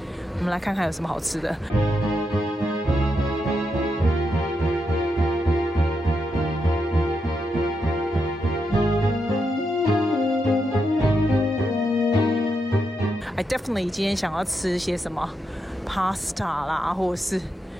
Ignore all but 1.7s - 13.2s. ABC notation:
X:1
M:4/4
L:1/8
Q:1/4=105
K:Ab
V:1 name="Violin section"
c c c c d d d d | B B B B B B B B | B B B B B B B B | f8 |
e8 |]
V:2 name="Violin section"
A A A A A A A A | G G G G G G G G | G G G G G G G G | F A c z F z c A |
E G B z E z B G |]
V:3 name="Viola section"
E E E E _F F F F | F F F F F F F F | F F F F F F F F | A A A z A z A A |
G G G z G z G G |]
V:4 name="French horn section"
z8 | z8 | z8 | A, B, C F E C (3C D E |
E C B,4- B, z |]
V:5 name="Cello section" clef=bass
A,, A,, A,, A,, D,, D,, D,, D,, | E,, E,, E,, E,, E,, E,, E,, E,, | E,, E,, E,, E,, E,, E,, E,, E,, | A,, A,, A,, z A,, z A,, A,, |
A,, A,, A,, z A,, z A,, A,, |]
V:6 name="Double bass section" clef=bass
A,,, z3 D,, z3 | E,, z6 z | E,, z6 z | A,,, z6 z |
A,,, z6 z |]